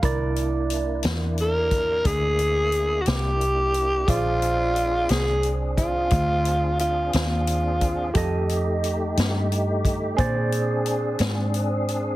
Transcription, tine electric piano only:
\new Staff \with { instrumentName = "Tine electric piano" } { \time 12/8 \key bes \major \tempo 4. = 59 <e' bes' d''>1. | <aes' c'' d''>1. | <g' a' ees''>2. <aes' c'' d''>2. | }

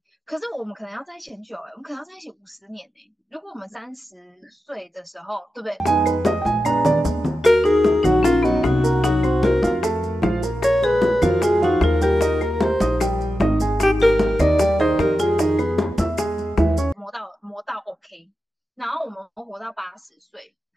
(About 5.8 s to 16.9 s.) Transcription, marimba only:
\new Staff \with { instrumentName = "Marimba" } { \time 4/4 \key bes \phrygian \tempo 4 = 151 r1 | ges'8 ees'4 ees'8 des'8 ces'8 ees'4 | ees'4 ges'4 r2 | bes'8 aes'4 ges'8 f'8 ees'8 f'8 g'8~ |
g'4 g'4 r2 | ees'8 g'4 bes'4 aes'8 g'8 f'8~ | f'4. r2 r8 | }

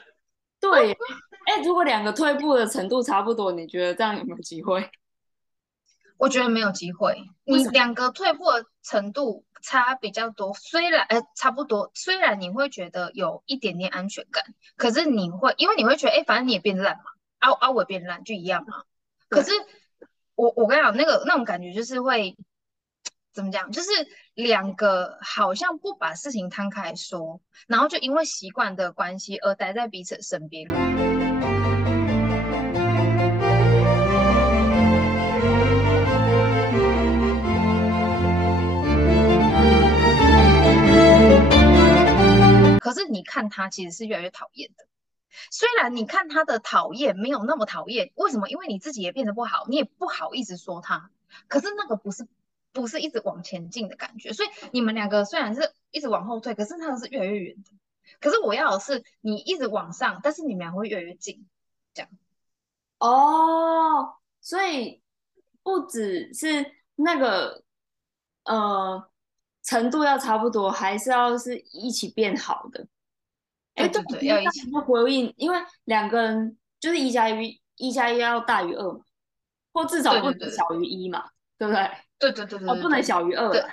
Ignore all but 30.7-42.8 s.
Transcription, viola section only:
\new Staff \with { instrumentName = "Viola section" } { \time 6/8 \key f \major \tempo 4. = 90 c'4. bes4. | a4. f4.~ | f4. g8 bes8 a8~ | a4. bes8 c'8 d'8 |
c'4. bes4. | a2~ a16 r8. | \key d \minor <f f'>16 <a d'>16 <f f'>16 <a d'>16 <f f'>16 <a d'>16 <g e'>16 <bes g'>16 <g e'>16 <bes g'>16 <g e'>16 <bes g'>16 | <g cis'>16 <a e'>16 <g cis'>16 <a e'>16 <g cis'>16 <a e'>16 <g cis'>16 <a e'>16 <g cis'>16 <a e'>16 <g cis'>16 <a e'>16 |
<f d'>4. <g d'>4. | }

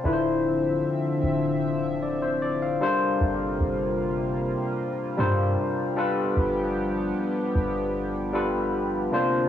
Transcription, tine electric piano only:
\new Staff \with { instrumentName = "Tine electric piano" } { \time 4/4 \key g \dorian \tempo 4 = 76 << { r2 r8 d''16 c''16 d''16 f''8 r16 | r1 | r1 | } \\ { <d d' e' f' b' c''>2 r4. <g d' f' a' bes' c''>8~ | <g d' f' a' bes' c''>4. r4 <g d' f' a' bes' c''>4 <g d' f' a' b'>8~ | <g d' f' a' b'>4. r4 <g d' f' a' b'>4 <c bes d' f' c''>8 | } >> }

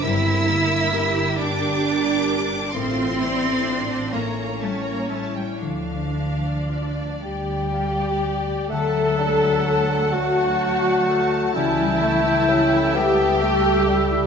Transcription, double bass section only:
\new Staff \with { instrumentName = "Double bass section" } { \clef bass \time 6/8 \key d \minor \tempo 4. = 43 g,,4. g,,4. | a,,4. a,,4. | d,4. d,4. | \key d \major d,2. |
cis,2. | }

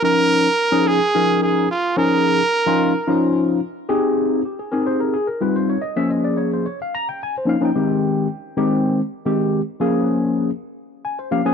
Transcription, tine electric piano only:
\new Staff \with { instrumentName = "Tine electric piano" } { \time 7/8 \key aes \major \tempo 4 = 109 << { r2. r8 | r2. r8 | r4 g'16 aes'16 bes'16 c''16 bes'16 aes'16 bes'16 ces''16 c''16 des''16 | ees''16 e''16 ees''16 d''16 des''16 c''16 des''16 f''16 bes''16 g''16 aes''16 c''16 f''16 g''16~ |
g''2~ g''16 r4 r16 | r2 r8 aes''16 c''16 f''16 aes''16 | } \\ { <f des' ees' bes'>8. r8 <f des' ees' aes'>8 r16 <f des' ees' bes'>4 r8 | <f des' ees' aes'>8. r8 <f des' ees' f'>8 r16 <f des' ees' f'>4 r8 | <c' ees' g' aes'>4 r8 <c' ees' g' aes'>8. r8 <g c' ees' f'>8. | r16 <f bes des' aes'>4~ <f bes des' aes'>16 r4. <f bes des' ees'>16 <f bes des' ees'>16 |
<ees aes c' g'>4 r8 <ees aes c' g'>8. r8 <ees aes c' g'>8. | r16 <f bes des' aes'>4~ <f bes des' aes'>16 r4. <f bes des' g'>16 <f bes des' aes'>16 | } >> }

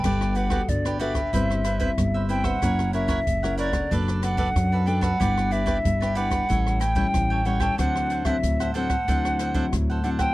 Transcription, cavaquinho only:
\new Staff \with { instrumentName = "Cavaquinho" } { \time 4/4 \key g \major \tempo 4 = 93 <g' b' d''>8 <fis' g' b' d''>16 <fis' g' b' d''>16 r16 <g' b' d''>16 <fis' g' b' d''>16 <g' b' d''>16 <e' b' c'' e''>8 <e' b' c'' e''>16 <e' b' c'' e''>16 r16 <b' c'' e''>16 <e' b' c'' e''>16 <b' c'' e''>16 | <e' ais' cis'' fis''>8 <e' ais' cis'' fis''>16 <e' ais' cis'' fis''>16 r16 <ais' cis'' fis''>16 <e' ais' cis'' fis''>16 <ais' cis'' fis''>16 <d' a' b' d''>8 <d' a' b' d''>16 <d' a' b' d''>16 r16 <a' b' d''>16 <d' a' b' d''>16 <a' b' d''>16 | <e' g' b' d''>8 <e' g' b' d''>16 <e' g' b' d''>16 r16 <g' b' d''>16 <e' g' b' d''>16 <g' b' d''>16 <e' a' cis''>8 <e' a' cis'' g''>16 <e' a' cis'' g''>16 r16 <a' cis'' g''>16 <e' a' cis'' g''>16 <a' cis'' g''>16 | <d' a' c'' fis''>8 <d' a' c'' fis''>16 <d' a' c'' fis''>16 r16 <a' c'' fis''>16 <d' a' c'' fis''>16 <a' c'' fis''>16 <d' a' c'' fis''>8 <d' a' c'' fis''>16 <d' a' c'' fis''>16 r16 <a' c'' fis''>16 <d' a' c'' fis''>16 <a' c'' fis''>16 | }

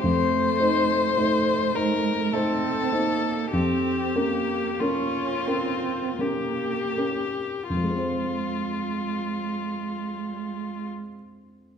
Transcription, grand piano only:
\new Staff \with { instrumentName = "Grand piano" } { \time 3/4 \key f \minor \tempo 4 = 44 f,8 <ees' c''>8 <a ees' c''>8 <ees' c''>8 <a ees' c''>8 <ees' c''>8 | f,8 <des' bes'>8 <bes des' bes'>8 <des' bes'>8 <bes des' bes'>8 <des' bes'>8 | <f, f aes c' c''>2. | }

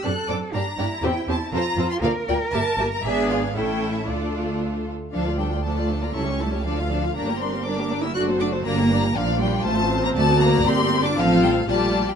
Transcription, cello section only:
\new Staff \with { instrumentName = "Cello section" } { \time 2/4 \key d \minor \tempo 4 = 119 a'4 d'8 e'8~ | e'4 f'4 | bes'2 | gis'4 e'4 |
f'4. r8 | f8 g8 a8. bes16 | cis'8 a8 f4 | bes8 c'8 d'8. e'16 |
fis'8 d'8 bes4 | \key f \major f8 g8 a8. bes16 | a8 bes8 c'8. d'16 | f8 g8 a8. g16 | }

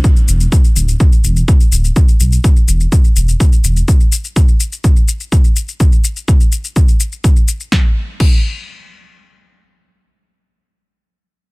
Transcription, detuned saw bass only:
\new Staff \with { instrumentName = "Detuned saw bass" } { \clef bass \time 4/4 \key e \minor \tempo 4 = 125 r8 e,,8 r8 d,,8 r8 e,,8 r8 d,,8 | r8 b,,8 r8 e,,8 r8 e,,8 r8 e,,8 | r1 | r1 |
r1 | r1 | }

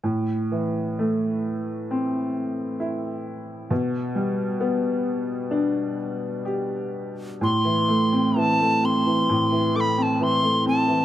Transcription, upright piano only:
\new Staff \with { instrumentName = "Upright piano" } { \time 4/4 \key a \minor \tempo 4 = 65 a,8 e8 a4 c'4 e'4 | b,8 g8 b4 d'4 g'4 | a,16 e16 a16 c'16 e16 a16 c'16 e16 a,16 e16 a16 c'16 e16 a16 c'16 e16 | }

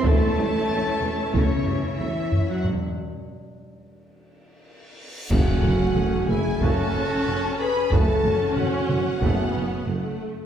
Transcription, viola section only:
\new Staff \with { instrumentName = "Viola section" } { \time 4/4 \key a \dorian \tempo 4 = 92 << { e'1 | r1 | \key fis \minor a2 cis'2 | a8 cis'4. b4 a4 | } \\ { a8 g8 a8 e8 a8 g8 a8 r8 | r1 | r1 | r1 | } >> }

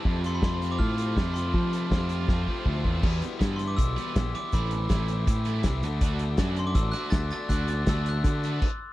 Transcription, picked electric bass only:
\new Staff \with { instrumentName = "Picked electric bass" } { \clef bass \time 4/4 \key e \minor \tempo 4 = 161 f,4 f,4 a,4 f,4 | f4 f,4 f,8 r8 d,8 e,8 | e,8 r8 g,4 b,,8 r8 ais,,8 r8 | a,,4 a,,4 a,4 c,8 d,8~ |
d,4 fis,4 a,,8 r8 d,8 r8 | d,4 d,4 d4 r4 | }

